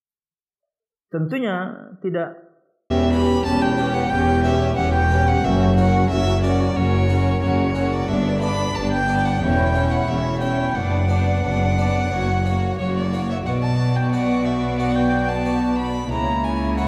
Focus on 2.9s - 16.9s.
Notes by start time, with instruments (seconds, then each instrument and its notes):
Already playing: double bass section E1, harpsichord E2, cello section E2, viola section C#4, violin section G4 B4, violin E5
3.12 viola section C#4, harpsichord C#4 G4 B4, violin section G4 B4, violin B5
3.45 double bass section E1, cello section E2, harpsichord E2, viola section C#4, violin section G4 B4, violin A5
3.62 violin G5
3.77 harpsichord C#4 G4 B4, viola section C#4, violin section G4 B4
3.94 violin F#5
4.10 double bass section E1, harpsichord E2, cello section E2, viola section C#4, violin section G4 B4, violin G5
4.43 viola section C#4, harpsichord C#4 G4 B4, violin section G4 B4, violin E5
4.76 double bass section E1, harpsichord E2, cello section E2, viola section C#4, violin section G4 B4, violin F#5
4.93 violin G5
5.11 viola section C#4, harpsichord C#4 G4 B4, violin section G4 B4
5.28 violin F#5
5.43 double bass section F#1, cello section F#2, harpsichord F#2, viola section C#4, violin section F#4 A#4, violin E5
5.76 harpsichord C#4 F#4 A#4, viola section C#4, violin section F#4 A#4, violin F#5
6.08 double bass section F#1, harpsichord F#2, cello section F#2, viola section C#4, violin section F#4 A#4, violin E5
6.42 viola section C#4, harpsichord C#4 F#4 A#4, violin section F#4 A#4, violin D5
6.75 double bass section F#1, harpsichord F#2, cello section F#2, viola section C#4, violin section F#4 A#4, violin C#5
7.08 viola section C#4, harpsichord C#4 F#4 A#4, violin section F#4 A#4
7.41 double bass section F#1, harpsichord F#2, cello section F#2, viola section C#4, violin section F#4 A#4, violin C#5
7.74 harpsichord C#4 F#4 A#4, viola section C#4, violin section F#4 A#4
7.93 violin D5
8.08 double bass section G1, harpsichord G2, cello section G2, viola section B3, violin section D4 D5, violin E5
8.41 harpsichord B3 D4 D5, viola section B3, violin section D4 D5, violin B5
8.74 double bass section G1, harpsichord G2, cello section G2, viola section B3, violin section D4 D5, violin A5
8.92 violin G5
9.07 harpsichord B3 D4 D5, viola section B3, violin section D4 D5
9.25 violin F#5
9.41 double bass section E1, harpsichord E2, cello section E2, viola section C#4, violin section E4 C#5, violin G5
9.74 harpsichord C#4 E4 C#5, viola section C#4, violin section E4 C#5
9.91 violin F#5
10.08 double bass section E1, harpsichord E2, cello section E2, viola section C#4, violin section E4 C#5, violin E5
10.41 harpsichord C#4 E4 C#5, viola section C#4, violin section E4 C#5, violin G5
10.74 double bass section F#1, harpsichord F#2, cello section F#2, viola section B3, violin section D4 D5, violin F#5
11.08 harpsichord B3 D4 D5, viola section B3, violin section D4 D5
11.43 double bass section F#1, cello section F#2, harpsichord F#2, viola section B3, violin section D4 D5
11.77 viola section B3, harpsichord B3 D4 D5, violin section D4 D5
12.11 double bass section F#1, cello section F#2, harpsichord F#2, viola section A#3, violin section F#4 C#5
12.44 viola section A#3, harpsichord A#3 F#4 C#5, violin section F#4 C#5
12.77 double bass section F#1, cello section F#2, harpsichord F#2, viola section A#3, violin section F#4 C#5, violin C#5
12.96 violin D5
13.11 viola section A#3, harpsichord A#3 F#4 C#5, violin section F#4 C#5
13.30 violin E5
13.45 double bass section B1, cello section B2, harpsichord B2, viola section B3, violin section F#4 D5, violin F#5
13.62 violin A5
13.96 violin G5
14.11 harpsichord B3 F#4 D5, violin F#5
14.45 violin E5
14.78 harpsichord B3 F#4 D5, violin F#5
14.95 violin G5
15.29 violin A5
15.45 harpsichord B3 F#4 D5
15.78 violin B5
16.11 double bass section C#2, harpsichord C#3, cello section C#3, viola section A#3, violin section E4 C#5, violin A#5
16.44 violin G#5
16.77 harpsichord A#3 E4 C#5, violin F#5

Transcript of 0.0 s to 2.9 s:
tentunya tidak